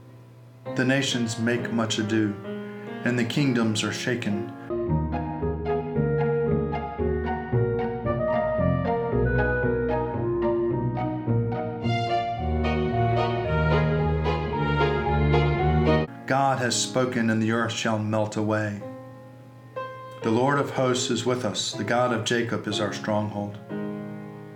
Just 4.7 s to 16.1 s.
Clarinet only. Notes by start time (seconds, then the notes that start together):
Already playing: F4
4.88 D#4
5.41 G#4
5.68 G#4
5.95 A#4
6.47 G#4
7.00 F#4
7.53 A#4
8.06 D5
8.19 D#5
8.60 D5
8.85 A#4
9.12 G#4
9.25 B4
9.64 A#4
9.92 D#4
10.17 F4
10.72 D#4
11.27 A#4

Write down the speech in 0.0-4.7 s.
The nations make much ado, and the kingdoms are shaken.